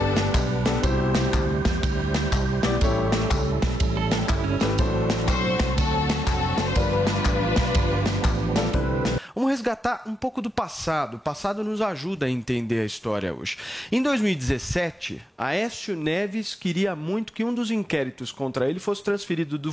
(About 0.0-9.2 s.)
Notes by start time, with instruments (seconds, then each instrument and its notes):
Already playing: fingered electric bass G1, grand piano G2 B3 D4 G4 D5, tonewheel organ G3 B3 D4 B4, string section D4 A4
0.16 snare, ride, tambourine
0.34 fingered electric bass B1, kick, clap, ride, tambourine
0.65 grand piano B3 D4 G4 A4, snare, ride, tambourine
0.83 fingered electric bass C2, grand piano B2 C3 E4 G4 C5, tonewheel organ G3 E4 G4 C5, kick, ride, tambourine
1.15 snare, ride, tambourine
1.33 fingered electric bass D2, kick, clap, ride, tambourine
1.65 fingered electric bass E2, kick, snare, ride, tambourine
1.83 fingered electric bass D2, kick, ride, tambourine
2.14 snare, ride, tambourine
2.32 fingered electric bass C2, kick, clap, ride, tambourine
2.63 fingered electric bass B1, grand piano B3 E4 G4 D5, snare, ride, tambourine
2.81 fingered electric bass A1, grand piano A2 A3 E4 G4 C#5, tonewheel organ G3 C#4 E4 A4, kick, ride, tambourine
3.12 snare, ride, tambourine
3.31 fingered electric bass C#2, kick, clap, ride, tambourine
3.62 fingered electric bass B1, kick, snare, ride, tambourine
3.80 fingered electric bass A1, kick, ride, tambourine
3.97 clean electric guitar A4
4.11 snare, ride, tambourine
4.18 clean electric guitar G4
4.29 fingered electric bass G1, clean electric guitar E4, kick, clap, ride, tambourine
4.44 clean electric guitar C#4
4.60 fingered electric bass G#1, grand piano A3 E4 G4 B4, snare, ride, tambourine
4.78 fingered electric bass A1, grand piano A2 A3 D4 E4 C5, tonewheel organ F#3 C4 D4 A4, kick, ride, tambourine
4.85 grand piano F#4
5.10 snare, ride, tambourine
5.28 fingered electric bass B1, string section F#4 C5, kick, clap, ride, tambourine
5.60 fingered electric bass C2, kick, snare, ride, tambourine
5.78 fingered electric bass D2, string section C4 F#4 A4, kick, ride, tambourine
6.09 snare, ride, tambourine
6.26 fingered electric bass F1, string section C4 F#4 A4, kick, clap, ride, tambourine
6.57 fingered electric bass F#1, grand piano A3 D4 F#4 C5, snare, ride, tambourine
6.68 string section C5
6.75 fingered electric bass G1, grand piano G2 G3 D4 F4 A#4, tonewheel organ F3 B3 D4 G4, string section D4 F4 B4, kick, ride, tambourine
6.82 grand piano B4
7.07 snare, ride, tambourine
7.25 fingered electric bass A1, kick, clap, ride, tambourine
7.56 fingered electric bass B1, kick, snare, ride, tambourine
7.75 fingered electric bass G1, kick, ride, tambourine
8.06 snare, ride, tambourine
8.24 fingered electric bass A1, kick, clap, ride, tambourine
8.56 grand piano G3 D4 F4 A4, snare, ride, tambourine
8.73 fingered electric bass C2, grand piano C3 G3 C4 E4 B4, tonewheel organ D3 E3 B4, kick, closed hi-hat
9.05 fingered electric bass B1, snare, closed hi-hat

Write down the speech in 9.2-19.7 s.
Vamos resgatar um pouco do passado. O passado nos ajuda a entender a história hoje. Em 2017, Aécio Neves queria muito que um dos inquéritos contra ele fosse transferido do